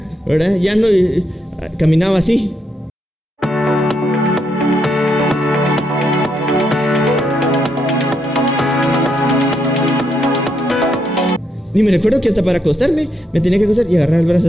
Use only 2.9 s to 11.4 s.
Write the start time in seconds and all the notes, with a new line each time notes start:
3.42 D3 F#3 A3 D4 F#4 A4, kick
3.55 closed hi-hat
3.67 D4 F#4 B4, closed hi-hat
3.79 closed hi-hat
3.90 kick, closed hi-hat
4.02 D4 F#4 B4, closed hi-hat
4.14 closed hi-hat
4.26 closed hi-hat
4.37 D4 F#4 B4, kick, closed hi-hat
4.49 closed hi-hat
4.61 D4 F#4 A4, closed hi-hat
4.72 closed hi-hat
4.84 D3 A3 D4 F#4 A4, kick, closed hi-hat
4.96 closed hi-hat
5.08 closed hi-hat
5.19 D4 F#4 B4, closed hi-hat
5.30 D3 A3 D4 E4 F#4 A4, kick, closed hi-hat
5.43 closed hi-hat
5.54 D4 F#4 B4, closed hi-hat
5.66 closed hi-hat
5.78 kick, closed hi-hat
5.90 D4 F#4 B4, closed hi-hat
6.01 closed hi-hat
6.13 closed hi-hat
6.25 D4 F#4 B4, kick, closed hi-hat
6.37 closed hi-hat
6.48 D4 F#4 A4, closed hi-hat
6.60 closed hi-hat
6.71 D3 A3 D4 F#4 A4, kick, closed hi-hat
6.84 closed hi-hat
6.95 closed hi-hat
7.07 D4 F#4 B4, closed hi-hat
7.17 C#3 E3 B3 C#4 E4 G#4 C#5, kick, closed hi-hat
7.30 closed hi-hat
7.42 B3 C#4 E4 G#4 E5, closed hi-hat
7.54 closed hi-hat
7.65 kick, closed hi-hat
7.77 B3 C#4 E4 G#4 E5, closed hi-hat
7.89 closed hi-hat
8.01 closed hi-hat
8.12 B3 C#4 E4 G#4 E5, kick, closed hi-hat
8.24 closed hi-hat
8.36 B3 C#4 E4 G#4 C#5, closed hi-hat
8.47 closed hi-hat
8.59 C#3 B3 C#4 E4 G#4 C#5, kick, closed hi-hat
8.71 closed hi-hat
8.83 closed hi-hat
8.94 B3 C#4 E4 G#4 E5, closed hi-hat
9.05 C#3 B3 C#4 E4 G#4 C#5, kick, closed hi-hat
9.18 closed hi-hat
9.29 B3 C#4 E4 G#4 E5, closed hi-hat
9.41 closed hi-hat
9.53 kick, closed hi-hat
9.65 B3 C#4 E4 G#4 E5, closed hi-hat
9.76 closed hi-hat
9.88 closed hi-hat
10.00 B3 C#4 E4 G#4 E5, kick, closed hi-hat
10.11 closed hi-hat
10.23 B3 C#4 E4 G#4 C#5, closed hi-hat
10.35 closed hi-hat
10.47 B3 C#4 E4 G#4 C#5, kick, closed hi-hat
10.58 closed hi-hat
10.70 B3 C#4 E4 B4, closed hi-hat
10.82 B3 C#4 E4 G#4 E5, closed hi-hat
10.93 F#3 A3 C#4 F#4 A4, kick, closed hi-hat
11.05 closed hi-hat
11.17 C#4 F#4 B4, open hi-hat
11.29 closed hi-hat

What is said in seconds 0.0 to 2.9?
¿Verdad? Ya no caminaba así.